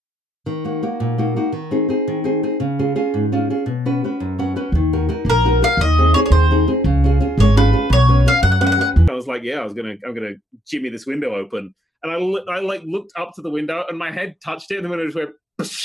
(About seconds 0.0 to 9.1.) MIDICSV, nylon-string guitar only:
0, 0, Header, 1, 2, 480
1, 0, Start_track
1, 0, Key_signature, -6, "minor"
1, 0, Tempo, 354191
1, 634, Time_signature, 6, 3, 24, 8
1, 12301, End_track
2, 0, Start_track
2, 0, Title_t, "Nylon-string guitar"
2, 0, Program_c, 0, 24
2, 627, Note_on_c, 0, 51, 46
2, 874, Note_on_c, 0, 58, 30
2, 880, Note_on_c, 0, 63, 27
2, 888, Note_on_c, 0, 66, 34
2, 1105, Note_off_c, 0, 58, 0
2, 1108, Note_off_c, 0, 63, 0
2, 1109, Note_off_c, 0, 51, 0
2, 1112, Note_off_c, 0, 66, 0
2, 1120, Note_on_c, 0, 58, 36
2, 1126, Note_on_c, 0, 63, 33
2, 1128, Note_on_c, 0, 66, 33
2, 1356, Note_on_c, 0, 46, 52
2, 1519, Note_off_c, 0, 58, 0
2, 1521, Note_off_c, 0, 63, 0
2, 1524, Note_off_c, 0, 66, 0
2, 1602, Note_on_c, 0, 58, 38
2, 1608, Note_on_c, 0, 63, 30
2, 1614, Note_on_c, 0, 66, 37
2, 1830, Note_off_c, 0, 58, 0
2, 1837, Note_off_c, 0, 46, 0
2, 1837, Note_off_c, 0, 66, 0
2, 1844, Note_off_c, 0, 63, 0
2, 1846, Note_on_c, 0, 58, 31
2, 1854, Note_on_c, 0, 66, 39
2, 1860, Note_on_c, 0, 63, 27
2, 2035, Note_off_c, 0, 58, 0
2, 2040, Note_off_c, 0, 66, 0
2, 2044, Note_off_c, 0, 63, 0
2, 2066, Note_on_c, 0, 51, 44
2, 2317, Note_on_c, 0, 60, 32
2, 2326, Note_on_c, 0, 63, 34
2, 2330, Note_on_c, 0, 68, 39
2, 2540, Note_off_c, 0, 60, 0
2, 2547, Note_off_c, 0, 51, 0
2, 2554, Note_off_c, 0, 68, 0
2, 2555, Note_off_c, 0, 63, 0
2, 2556, Note_on_c, 0, 60, 36
2, 2571, Note_on_c, 0, 63, 33
2, 2574, Note_on_c, 0, 68, 40
2, 2813, Note_on_c, 0, 51, 55
2, 2949, Note_off_c, 0, 60, 0
2, 2958, Note_off_c, 0, 63, 0
2, 2958, Note_off_c, 0, 68, 0
2, 3037, Note_on_c, 0, 60, 39
2, 3046, Note_on_c, 0, 63, 38
2, 3054, Note_on_c, 0, 68, 41
2, 3275, Note_off_c, 0, 51, 0
2, 3278, Note_off_c, 0, 63, 0
2, 3283, Note_off_c, 0, 60, 0
2, 3289, Note_off_c, 0, 68, 0
2, 3296, Note_on_c, 0, 63, 31
2, 3299, Note_on_c, 0, 60, 38
2, 3305, Note_on_c, 0, 68, 36
2, 3473, Note_off_c, 0, 63, 0
2, 3476, Note_off_c, 0, 60, 0
2, 3480, Note_off_c, 0, 68, 0
2, 3522, Note_on_c, 0, 49, 50
2, 3784, Note_on_c, 0, 65, 35
2, 3785, Note_on_c, 0, 61, 36
2, 3786, Note_on_c, 0, 68, 41
2, 3987, Note_off_c, 0, 49, 0
2, 3990, Note_off_c, 0, 68, 0
2, 3991, Note_off_c, 0, 61, 0
2, 4000, Note_off_c, 0, 65, 0
2, 4005, Note_on_c, 0, 61, 35
2, 4010, Note_on_c, 0, 68, 43
2, 4016, Note_on_c, 0, 65, 35
2, 4252, Note_on_c, 0, 44, 42
2, 4395, Note_off_c, 0, 61, 0
2, 4395, Note_off_c, 0, 68, 0
2, 4400, Note_off_c, 0, 65, 0
2, 4503, Note_on_c, 0, 61, 37
2, 4508, Note_on_c, 0, 65, 36
2, 4517, Note_on_c, 0, 68, 35
2, 4716, Note_off_c, 0, 44, 0
2, 4730, Note_off_c, 0, 61, 0
2, 4736, Note_off_c, 0, 65, 0
2, 4737, Note_off_c, 0, 68, 0
2, 4746, Note_on_c, 0, 61, 31
2, 4750, Note_on_c, 0, 65, 30
2, 4756, Note_on_c, 0, 68, 34
2, 4921, Note_off_c, 0, 61, 0
2, 4924, Note_off_c, 0, 65, 0
2, 4925, Note_off_c, 0, 68, 0
2, 4959, Note_on_c, 0, 47, 50
2, 5225, Note_on_c, 0, 61, 39
2, 5231, Note_on_c, 0, 66, 29
2, 5235, Note_on_c, 0, 71, 36
2, 5430, Note_off_c, 0, 47, 0
2, 5461, Note_off_c, 0, 61, 0
2, 5468, Note_off_c, 0, 66, 0
2, 5477, Note_on_c, 0, 61, 36
2, 5480, Note_off_c, 0, 71, 0
2, 5484, Note_on_c, 0, 66, 30
2, 5496, Note_on_c, 0, 71, 32
2, 5696, Note_on_c, 0, 42, 48
2, 5861, Note_off_c, 0, 61, 0
2, 5865, Note_off_c, 0, 66, 0
2, 5872, Note_off_c, 0, 71, 0
2, 5944, Note_on_c, 0, 61, 34
2, 5954, Note_on_c, 0, 66, 34
2, 5955, Note_on_c, 0, 78, 48
2, 5957, Note_on_c, 0, 71, 38
2, 6162, Note_off_c, 0, 61, 0
2, 6163, Note_off_c, 0, 78, 0
2, 6169, Note_off_c, 0, 42, 0
2, 6169, Note_off_c, 0, 66, 0
2, 6170, Note_off_c, 0, 71, 0
2, 6178, Note_on_c, 0, 61, 27
2, 6184, Note_on_c, 0, 66, 28
2, 6188, Note_on_c, 0, 71, 40
2, 6194, Note_off_c, 0, 71, 0
2, 6194, Note_on_c, 0, 71, 33
2, 6364, Note_off_c, 0, 61, 0
2, 6369, Note_off_c, 0, 66, 0
2, 6374, Note_off_c, 0, 71, 0
2, 6438, Note_on_c, 0, 51, 55
2, 6683, Note_on_c, 0, 63, 36
2, 6683, Note_on_c, 0, 66, 31
2, 6685, Note_on_c, 0, 70, 41
2, 6877, Note_off_c, 0, 63, 0
2, 6883, Note_off_c, 0, 66, 0
2, 6891, Note_off_c, 0, 70, 0
2, 6893, Note_on_c, 0, 63, 45
2, 6899, Note_on_c, 0, 66, 39
2, 6901, Note_off_c, 0, 51, 0
2, 6907, Note_on_c, 0, 70, 46
2, 7129, Note_on_c, 0, 58, 51
2, 7288, Note_off_c, 0, 63, 0
2, 7292, Note_off_c, 0, 66, 0
2, 7296, Note_off_c, 0, 70, 0
2, 7388, Note_on_c, 0, 63, 39
2, 7392, Note_on_c, 0, 66, 39
2, 7398, Note_on_c, 0, 70, 46
2, 7597, Note_off_c, 0, 63, 0
2, 7598, Note_off_c, 0, 66, 0
2, 7605, Note_off_c, 0, 58, 0
2, 7610, Note_off_c, 0, 70, 0
2, 7612, Note_on_c, 0, 63, 41
2, 7617, Note_on_c, 0, 66, 35
2, 7626, Note_on_c, 0, 70, 42
2, 7801, Note_off_c, 0, 63, 0
2, 7802, Note_off_c, 0, 66, 0
2, 7809, Note_off_c, 0, 70, 0
2, 7855, Note_on_c, 0, 51, 52
2, 8111, Note_on_c, 0, 60, 45
2, 8114, Note_on_c, 0, 63, 35
2, 8117, Note_on_c, 0, 68, 39
2, 8318, Note_off_c, 0, 60, 0
2, 8325, Note_off_c, 0, 51, 0
2, 8331, Note_off_c, 0, 63, 0
2, 8332, Note_off_c, 0, 68, 0
2, 8335, Note_on_c, 0, 60, 37
2, 8346, Note_on_c, 0, 63, 37
2, 8351, Note_on_c, 0, 68, 47
2, 8567, Note_on_c, 0, 51, 50
2, 8724, Note_off_c, 0, 60, 0
2, 8731, Note_off_c, 0, 63, 0
2, 8732, Note_off_c, 0, 68, 0
2, 8818, Note_on_c, 0, 60, 42
2, 8826, Note_on_c, 0, 63, 44
2, 8835, Note_on_c, 0, 68, 46
2, 9028, Note_off_c, 0, 63, 0
2, 9032, Note_off_c, 0, 60, 0
2, 9034, Note_off_c, 0, 68, 0
2, 9038, Note_off_c, 0, 51, 0
2, 9045, Note_on_c, 0, 63, 41
2, 9047, Note_on_c, 0, 60, 44
2, 9054, Note_on_c, 0, 68, 50
2, 9231, Note_off_c, 0, 63, 0
2, 9234, Note_off_c, 0, 60, 0
2, 9234, Note_off_c, 0, 68, 0
2, 9288, Note_on_c, 0, 49, 64
2, 9542, Note_on_c, 0, 61, 44
2, 9557, Note_on_c, 0, 65, 41
2, 9565, Note_on_c, 0, 68, 46
2, 9748, Note_off_c, 0, 61, 0
2, 9751, Note_off_c, 0, 49, 0
2, 9756, Note_off_c, 0, 65, 0
2, 9764, Note_off_c, 0, 68, 0
2, 9764, Note_on_c, 0, 61, 46
2, 9772, Note_on_c, 0, 65, 38
2, 9780, Note_on_c, 0, 68, 50
2, 10007, Note_on_c, 0, 56, 57
2, 10148, Note_off_c, 0, 61, 0
2, 10153, Note_off_c, 0, 65, 0
2, 10157, Note_off_c, 0, 68, 0
2, 10252, Note_on_c, 0, 61, 52
2, 10262, Note_on_c, 0, 65, 44
2, 10267, Note_on_c, 0, 68, 51
2, 10454, Note_off_c, 0, 65, 0
2, 10461, Note_off_c, 0, 61, 0
2, 10464, Note_off_c, 0, 68, 0
2, 10466, Note_off_c, 0, 56, 0
2, 10470, Note_on_c, 0, 65, 37
2, 10477, Note_on_c, 0, 61, 42
2, 10484, Note_on_c, 0, 68, 43
2, 10655, Note_off_c, 0, 65, 0
2, 10660, Note_off_c, 0, 61, 0
2, 10661, Note_off_c, 0, 68, 0
2, 10703, Note_on_c, 0, 47, 66
2, 10957, Note_on_c, 0, 61, 39
2, 10958, Note_on_c, 0, 66, 38
2, 10969, Note_on_c, 0, 71, 46
2, 11174, Note_off_c, 0, 47, 0
2, 11178, Note_off_c, 0, 61, 0
2, 11181, Note_off_c, 0, 66, 0
2, 11193, Note_off_c, 0, 71, 0
2, 11193, Note_on_c, 0, 61, 45
2, 11198, Note_on_c, 0, 66, 31
2, 11209, Note_on_c, 0, 71, 48
2, 11435, Note_on_c, 0, 54, 50
2, 11582, Note_off_c, 0, 61, 0
2, 11584, Note_off_c, 0, 66, 0
2, 11591, Note_off_c, 0, 71, 0
2, 11667, Note_on_c, 0, 71, 47
2, 11668, Note_on_c, 0, 61, 39
2, 11673, Note_on_c, 0, 66, 38
2, 11885, Note_off_c, 0, 61, 0
2, 11898, Note_off_c, 0, 66, 0
2, 11902, Note_off_c, 0, 71, 0
2, 11902, Note_on_c, 0, 61, 35
2, 11903, Note_off_c, 0, 54, 0
2, 11913, Note_on_c, 0, 66, 31
2, 11920, Note_on_c, 0, 71, 37
2, 12093, Note_off_c, 0, 61, 0
2, 12100, Note_off_c, 0, 66, 0
2, 12103, Note_off_c, 0, 71, 0
2, 12155, Note_on_c, 0, 52, 51
2, 12301, Note_off_c, 0, 52, 0
2, 12301, End_track
0, 0, End_of_file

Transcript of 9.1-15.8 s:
I was like yeah i was gonna i'm gonna jimmy this window open. And i, li- I like looked up to the window and my head touched it and the window just went